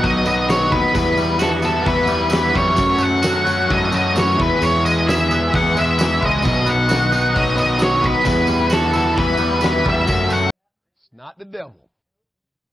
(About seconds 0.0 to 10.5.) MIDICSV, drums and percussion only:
0, 0, Header, 1, 2, 480
1, 0, Start_track
1, 0, Tempo, 456969
1, 1000, Time_signature, 4, 2, 24, 8
1, 11037, End_track
2, 0, Start_track
2, 0, Title_t, "Drums"
2, 36, Note_on_c, 9, 46, 55
2, 40, Note_on_c, 9, 36, 104
2, 50, Note_on_c, 9, 54, 27
2, 141, Note_off_c, 9, 46, 0
2, 145, Note_off_c, 9, 36, 0
2, 155, Note_off_c, 9, 54, 0
2, 268, Note_on_c, 9, 54, 71
2, 373, Note_off_c, 9, 54, 0
2, 514, Note_on_c, 9, 46, 54
2, 523, Note_on_c, 9, 54, 80
2, 527, Note_on_c, 9, 38, 112
2, 619, Note_off_c, 9, 46, 0
2, 628, Note_off_c, 9, 54, 0
2, 632, Note_off_c, 9, 38, 0
2, 754, Note_on_c, 9, 54, 25
2, 758, Note_on_c, 9, 36, 85
2, 859, Note_off_c, 9, 54, 0
2, 864, Note_off_c, 9, 36, 0
2, 994, Note_on_c, 9, 54, 61
2, 998, Note_on_c, 9, 46, 59
2, 999, Note_on_c, 9, 36, 101
2, 1099, Note_off_c, 9, 54, 0
2, 1103, Note_off_c, 9, 46, 0
2, 1104, Note_off_c, 9, 36, 0
2, 1235, Note_on_c, 9, 54, 66
2, 1340, Note_off_c, 9, 54, 0
2, 1462, Note_on_c, 9, 54, 94
2, 1478, Note_on_c, 9, 46, 60
2, 1491, Note_on_c, 9, 38, 104
2, 1567, Note_off_c, 9, 54, 0
2, 1583, Note_off_c, 9, 46, 0
2, 1596, Note_off_c, 9, 38, 0
2, 1704, Note_on_c, 9, 54, 68
2, 1809, Note_off_c, 9, 54, 0
2, 1941, Note_on_c, 9, 54, 28
2, 1958, Note_on_c, 9, 46, 61
2, 1959, Note_on_c, 9, 36, 107
2, 2046, Note_off_c, 9, 54, 0
2, 2063, Note_off_c, 9, 46, 0
2, 2064, Note_off_c, 9, 36, 0
2, 2178, Note_on_c, 9, 54, 71
2, 2283, Note_off_c, 9, 54, 0
2, 2413, Note_on_c, 9, 54, 92
2, 2440, Note_on_c, 9, 46, 60
2, 2452, Note_on_c, 9, 38, 106
2, 2518, Note_off_c, 9, 54, 0
2, 2545, Note_off_c, 9, 46, 0
2, 2557, Note_off_c, 9, 38, 0
2, 2666, Note_on_c, 9, 54, 30
2, 2684, Note_on_c, 9, 36, 83
2, 2771, Note_off_c, 9, 54, 0
2, 2789, Note_off_c, 9, 36, 0
2, 2903, Note_on_c, 9, 54, 83
2, 2919, Note_on_c, 9, 46, 60
2, 2924, Note_on_c, 9, 36, 108
2, 3008, Note_off_c, 9, 54, 0
2, 3024, Note_off_c, 9, 46, 0
2, 3029, Note_off_c, 9, 36, 0
2, 3135, Note_on_c, 9, 54, 81
2, 3240, Note_off_c, 9, 54, 0
2, 3389, Note_on_c, 9, 54, 102
2, 3394, Note_on_c, 9, 46, 57
2, 3407, Note_on_c, 9, 38, 110
2, 3494, Note_off_c, 9, 54, 0
2, 3499, Note_off_c, 9, 46, 0
2, 3512, Note_off_c, 9, 38, 0
2, 3640, Note_on_c, 9, 54, 73
2, 3746, Note_off_c, 9, 54, 0
2, 3887, Note_on_c, 9, 46, 55
2, 3891, Note_on_c, 9, 36, 109
2, 3891, Note_on_c, 9, 54, 31
2, 3992, Note_off_c, 9, 46, 0
2, 3996, Note_off_c, 9, 36, 0
2, 3996, Note_off_c, 9, 54, 0
2, 4119, Note_on_c, 9, 54, 77
2, 4224, Note_off_c, 9, 54, 0
2, 4366, Note_on_c, 9, 54, 90
2, 4377, Note_on_c, 9, 46, 54
2, 4390, Note_on_c, 9, 38, 107
2, 4471, Note_off_c, 9, 54, 0
2, 4482, Note_off_c, 9, 46, 0
2, 4495, Note_off_c, 9, 38, 0
2, 4618, Note_on_c, 9, 36, 105
2, 4623, Note_on_c, 9, 54, 30
2, 4723, Note_off_c, 9, 36, 0
2, 4728, Note_off_c, 9, 54, 0
2, 4850, Note_on_c, 9, 54, 84
2, 4858, Note_on_c, 9, 46, 57
2, 4955, Note_off_c, 9, 54, 0
2, 4963, Note_off_c, 9, 46, 0
2, 5105, Note_on_c, 9, 54, 76
2, 5210, Note_off_c, 9, 54, 0
2, 5337, Note_on_c, 9, 46, 57
2, 5350, Note_on_c, 9, 38, 110
2, 5359, Note_on_c, 9, 54, 100
2, 5443, Note_off_c, 9, 46, 0
2, 5455, Note_off_c, 9, 38, 0
2, 5464, Note_off_c, 9, 54, 0
2, 5576, Note_on_c, 9, 54, 73
2, 5682, Note_off_c, 9, 54, 0
2, 5811, Note_on_c, 9, 46, 58
2, 5819, Note_on_c, 9, 36, 109
2, 5825, Note_on_c, 9, 54, 28
2, 5916, Note_off_c, 9, 46, 0
2, 5924, Note_off_c, 9, 36, 0
2, 5930, Note_off_c, 9, 54, 0
2, 6059, Note_on_c, 9, 54, 73
2, 6164, Note_off_c, 9, 54, 0
2, 6289, Note_on_c, 9, 54, 87
2, 6301, Note_on_c, 9, 46, 63
2, 6313, Note_on_c, 9, 38, 117
2, 6394, Note_off_c, 9, 54, 0
2, 6406, Note_off_c, 9, 46, 0
2, 6418, Note_off_c, 9, 38, 0
2, 6539, Note_on_c, 9, 36, 81
2, 6539, Note_on_c, 9, 54, 25
2, 6644, Note_off_c, 9, 36, 0
2, 6644, Note_off_c, 9, 54, 0
2, 6746, Note_on_c, 9, 54, 66
2, 6778, Note_on_c, 9, 49, 91
2, 6779, Note_on_c, 9, 36, 105
2, 6851, Note_off_c, 9, 54, 0
2, 6883, Note_off_c, 9, 49, 0
2, 6884, Note_off_c, 9, 36, 0
2, 6999, Note_on_c, 9, 54, 65
2, 7104, Note_off_c, 9, 54, 0
2, 7236, Note_on_c, 9, 54, 92
2, 7250, Note_on_c, 9, 46, 61
2, 7263, Note_on_c, 9, 38, 108
2, 7341, Note_off_c, 9, 54, 0
2, 7355, Note_off_c, 9, 46, 0
2, 7368, Note_off_c, 9, 38, 0
2, 7480, Note_on_c, 9, 54, 66
2, 7585, Note_off_c, 9, 54, 0
2, 7720, Note_on_c, 9, 54, 28
2, 7730, Note_on_c, 9, 46, 61
2, 7731, Note_on_c, 9, 36, 104
2, 7825, Note_off_c, 9, 54, 0
2, 7835, Note_off_c, 9, 46, 0
2, 7836, Note_off_c, 9, 36, 0
2, 7960, Note_on_c, 9, 54, 72
2, 8065, Note_off_c, 9, 54, 0
2, 8181, Note_on_c, 9, 54, 87
2, 8202, Note_on_c, 9, 46, 59
2, 8215, Note_on_c, 9, 38, 106
2, 8286, Note_off_c, 9, 54, 0
2, 8308, Note_off_c, 9, 46, 0
2, 8320, Note_off_c, 9, 38, 0
2, 8440, Note_on_c, 9, 54, 30
2, 8445, Note_on_c, 9, 36, 85
2, 8545, Note_off_c, 9, 54, 0
2, 8550, Note_off_c, 9, 36, 0
2, 8665, Note_on_c, 9, 54, 76
2, 8680, Note_on_c, 9, 36, 100
2, 8680, Note_on_c, 9, 46, 53
2, 8771, Note_off_c, 9, 54, 0
2, 8785, Note_off_c, 9, 36, 0
2, 8785, Note_off_c, 9, 46, 0
2, 8897, Note_on_c, 9, 54, 68
2, 9002, Note_off_c, 9, 54, 0
2, 9136, Note_on_c, 9, 54, 90
2, 9155, Note_on_c, 9, 46, 58
2, 9168, Note_on_c, 9, 38, 116
2, 9241, Note_off_c, 9, 54, 0
2, 9260, Note_off_c, 9, 46, 0
2, 9273, Note_off_c, 9, 38, 0
2, 9384, Note_on_c, 9, 54, 69
2, 9490, Note_off_c, 9, 54, 0
2, 9625, Note_on_c, 9, 54, 29
2, 9638, Note_on_c, 9, 46, 59
2, 9640, Note_on_c, 9, 36, 114
2, 9730, Note_off_c, 9, 54, 0
2, 9743, Note_off_c, 9, 46, 0
2, 9745, Note_off_c, 9, 36, 0
2, 9846, Note_on_c, 9, 54, 69
2, 9951, Note_off_c, 9, 54, 0
2, 10091, Note_on_c, 9, 54, 81
2, 10117, Note_on_c, 9, 46, 60
2, 10129, Note_on_c, 9, 38, 102
2, 10196, Note_off_c, 9, 54, 0
2, 10222, Note_off_c, 9, 46, 0
2, 10234, Note_off_c, 9, 38, 0
2, 10340, Note_on_c, 9, 54, 25
2, 10356, Note_on_c, 9, 36, 81
2, 10445, Note_off_c, 9, 54, 0
2, 10461, Note_off_c, 9, 36, 0
2, 10580, Note_on_c, 9, 54, 70
2, 10588, Note_on_c, 9, 46, 57
2, 10595, Note_on_c, 9, 36, 103
2, 10685, Note_off_c, 9, 54, 0
2, 10693, Note_off_c, 9, 46, 0
2, 10700, Note_off_c, 9, 36, 0
2, 10822, Note_on_c, 9, 54, 66
2, 10927, Note_off_c, 9, 54, 0
2, 11037, End_track
0, 0, End_of_file